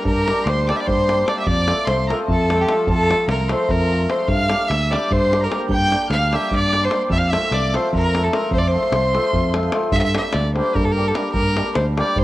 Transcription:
Already playing: G3
0.04 G2 A#4 A#5, davul low
0.28 G3 A#3 D4 G4, davul high
0.39 davul high
0.44 D2 C6, davul high
0.49 C5
0.67 G3 A#3 D4 G4 D5 D6, davul high
0.72 E6
0.76 D5 E5 D6
0.85 G2 C5 C6, davul low
1.07 G3 A#3 D4 G4, davul high
1.26 G3 A#3 D4 G4 D5 D6, davul high
1.38 E5 E6
1.45 F2 D5 D6, davul low
1.67 F3 A3 C4 F4, davul high
1.78 davul high
1.85 C2 C5 C6, davul high
2.08 F3 A3 C4 F4 A#4 A#5, davul high
2.27 F2 A5, davul low
2.32 A4
2.50 F3 A3 C4 F4, davul high
2.57 G5
2.61 G4 A5
2.69 F3 A3 C4 F4 A4, davul high
2.85 F2 A5, davul low
2.89 A4
3.09 F3 A3 C4 F4, davul high
3.27 C2 A#4 A#5, davul high
3.40 davul high
3.48 F3 A3 C4 F4 C5 C6, davul high
3.69 F2 A#4 A#5, davul low
3.91 F3 A3 C4 F4
4.01 davul high
4.08 F3 A3 C4 F4 C5 C6, davul high
4.20 davul high
4.28 G2 F5 F6, davul low
4.49 G3 A#3 D4 G4, davul high
4.60 davul high
4.68 D2 E5 E6, davul high
4.90 G3 A#3 D4 G4 D5, davul high
4.95 D6
5.11 G2 C5 C6, davul low
5.30 G3 A#3 D4 G4, davul high
5.41 A#4 A#5
5.50 G3 A#3 D4 G4, davul high
5.69 G2 G5 G6, davul low
5.90 G3 A#3 D4 G4, davul high
6.02 davul high
6.10 D2 F5 F6, davul high
6.31 G3 A#3 D4 G4 E6, davul high
6.35 E5
6.51 G2 D5 D6, davul low
6.72 G3 A#3 D4 G4, davul high
6.83 C5 C6
6.91 G3 A#3 D4 G4, davul high
7.10 F2 E5 E6, davul low
7.18 F5 F6
7.28 E5 E6
7.32 F3 A3 C4 F4, davul high
7.43 davul high
7.51 C2 D5 D6, davul high
7.73 F3 A3 C4 F4 C5 C6, davul high
7.93 F2 A#4, davul low
7.98 A#5
8.14 F3 A3 C4 F4, davul high
8.24 A4 A5
8.33 F3 A3 C4 F4 A#4 A#5, davul high
8.51 F2 C5, davul low
8.56 D5 C6
8.63 D6
8.68 C5 C6
8.73 F3 A3 C4 F4
8.83 davul high
8.92 C2, davul high
9.04 davul high
9.14 F3 A3 C4 F4, davul high
9.24 davul high
9.33 F2, davul low
9.44 davul high
9.54 F3 A3 C4 F4, davul high
9.63 davul high
9.72 F3 A3 C4 F4, davul high
9.83 davul high
9.92 G2 E5, davul low
10.00 E5
10.04 E5
10.14 G3 A#3 D4 G4 E5, davul high
10.24 davul high
10.33 D2 D5, davul high
10.54 G3 A#3 D4 G4 C5, davul high
10.75 G2 A#4, davul low
10.85 A4
10.92 A#4
10.96 G3 A#3 D4 G4
11.08 A4
11.14 G3 A#3 D4 G4 A#4, davul high
11.32 G2 A#4, davul low
11.56 G3 A#3 D4 G4, davul high
11.66 davul high
11.75 D2 C5, davul high
11.97 G3 A#3 D4 G4 D5, davul high
12.16 G2 C5, davul low

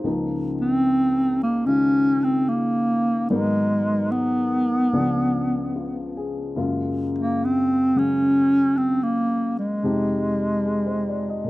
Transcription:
Already playing: C5
0.04 C#2 C#3 F3 A#3 D#4
0.61 C4
1.43 A#3
1.65 C#3 D#3 G#3 C#4 F4
2.24 C4
2.48 A#3
3.30 G#2 D#3 F#3 G#3 B3 A#4
4.11 B3
4.93 C#2 C#3 F3 B3 D4
5.76 F4
6.17 G#4
6.55 F#2 C#3 G#3 A#3 F4
7.18 A#3
7.44 C4
7.95 C#3 F#3 G#3 C#4
8.77 C4
9.03 A#3
9.59 G#3
9.83 F2 C3 G#3 D#4 G4
10.65 G#4
10.86 C5
11.09 D5
11.29 D#5
11.44 A#2 A#3

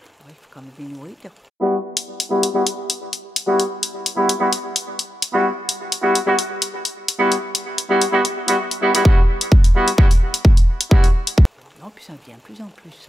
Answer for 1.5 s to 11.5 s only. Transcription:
1.61 G3 B3 E4 F#4
1.97 closed hi-hat
2.20 closed hi-hat
2.31 G3 B3 E4 F#4
2.43 closed hi-hat
2.54 G3 B3 E4 F#4
2.67 closed hi-hat
2.90 closed hi-hat
3.13 closed hi-hat
3.36 closed hi-hat
3.47 G3 B3 E4 F#4
3.60 closed hi-hat
3.83 closed hi-hat
4.06 closed hi-hat
4.17 G3 B3 E4 F#4
4.29 closed hi-hat
4.40 G3 B3 E4 F#4
4.53 closed hi-hat
4.76 closed hi-hat
4.99 closed hi-hat
5.22 closed hi-hat
5.33 G3 B3 E4 F#4
5.69 closed hi-hat
5.92 closed hi-hat
6.03 G3 B3 E4 F#4
6.15 closed hi-hat
6.26 G3 B3 E4 F#4
6.39 closed hi-hat
6.62 closed hi-hat
6.85 closed hi-hat
7.08 closed hi-hat
7.19 G3 B3 E4 F#4
7.32 closed hi-hat
7.55 closed hi-hat
7.78 closed hi-hat
7.89 G3 B3 E4 F#4
8.01 closed hi-hat
8.12 G3 B3 E4 F#4
8.25 closed hi-hat
8.48 G3 B3 E4 F#4, closed hi-hat
8.71 closed hi-hat
8.82 G3 B3 E4 F#4
8.95 G3 B3 E4 F#4, closed hi-hat
9.05 G3 B3 E4 F#4, kick
9.41 closed hi-hat
9.52 kick
9.64 closed hi-hat
9.75 G3 B3 E4 F#4
9.88 closed hi-hat
9.98 G3 B3 E4 F#4, kick
10.11 closed hi-hat
10.34 closed hi-hat
10.45 kick
10.57 closed hi-hat
10.81 closed hi-hat
10.91 G3 B3 E4 F#4, kick
11.04 closed hi-hat
11.27 closed hi-hat
11.38 kick

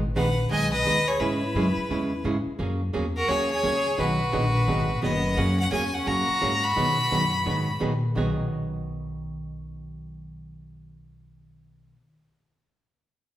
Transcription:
Already playing: G#1
0.16 A#1 D#3 G#3 B3 D#4 G#4 B4 F#5
0.50 B1 D#3 G#3 B3 D#4 G#4 D#5 G#5
0.73 B4 D#5
0.85 D#2 D#3 G#3 B3 D#4 G#4
1.08 G#4 C#5
1.20 G#2 C#3 G#3 C#4 E4 G#4 B4
1.55 F#2 C#3 G#3 C#4 E4 G#4
1.77 muted upright bass stroke
1.90 E2 C#3 G#3 C#4 E4 G#4
2.24 G#2 C#3 G#3 C#4 E4 G#4
2.46 muted upright bass stroke
2.59 F#2 F#3 A#3 C#4 G#4
2.93 E2 F#3 A#3 C#4 G#4
3.17 F#4 A#4
3.28 D#2 F#3 A#3 C#4 G#4 C#5
3.51 G#4 C#5
3.63 C#2 F#3 A#3 C#4 G#4
3.98 B1 B2 D#3 F#3 B3 D#4 F#4 G#4 B4
4.32 A#1 B2 D#3 F#3 B3 D#4 G#4
4.67 G#1 B2 D#3 F#3 B3 D#4 G#4
5.02 F#1 B2 D#3 F#3 B3 D#4 G#4 D#5
5.37 F#2 F#3 A#3 C#4 G#4 F#5
5.60 C#4 F#5
5.71 E2 F#3 A#3 C#4 G#4 G#5
5.94 C#4 F#5
6.06 F#2 F#3 A#3 C#4 F#4 G#4 A#5
6.29 muted upright bass stroke
6.41 G#2 F#3 A#3 C#4 G#4
6.63 F#4 B5
6.76 B2 D#3 F#3 B3 D#4 G#4
7.11 F#2 B2 D#3 F#3 B3 D#4 G#4
7.45 G#2 B2 D#3 F#3 B3 D#4 G#4
7.80 A#2 B2 D#3 F#3 B3 D#4 G#4
8.15 B1 B2 D#3 F#3 B3 D#4 G#4

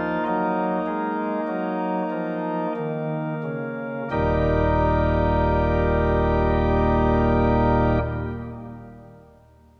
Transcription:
Already playing: F3 A#3 D#4 F4
0.27 F#3 D#4
0.87 G#3
1.48 F#3
2.11 F3
2.77 D#3
3.44 C#3
4.11 D#1 D#2 A#2 G3 A#3 D#4 G4

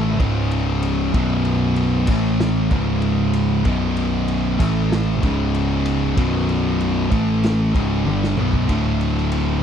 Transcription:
Already playing: A1 A2 E3 A3
0.19 C#1 C#2 G#2 C#3, kick, ride
0.51 ride
0.82 ride
1.14 B0 B1 F#2 B2, kick, ride
1.45 ride
1.76 ride
2.07 A1 A2 E3 A3, kick, crash
2.40 snare
2.71 C#1 C#2 G#2 C#3, kick, ride
3.02 ride
3.33 ride
3.64 B0 B1 F#2 B2, kick, ride
3.97 ride
4.28 ride
4.59 A1 A2 E3 A3, kick, crash
4.92 snare
5.23 C#1 C#2 G#2 C#3, kick, ride
5.54 ride
5.85 ride
6.17 B0 B1 F#2 B2, kick, ride
6.49 ride
6.80 ride
7.11 A1 A2 E3 A3, kick, ride
7.43 snare, ride
7.75 C#1 C#2 G#2 C#3, kick, ride
8.05 G1 G2 D3 G3, high tom
8.24 snare
8.36 B0 B1 F#2 B2, mid tom
8.53 kick
8.69 D1 D2 A2 D3, kick, crash, ride
9.01 ride
9.17 snare
9.32 ride

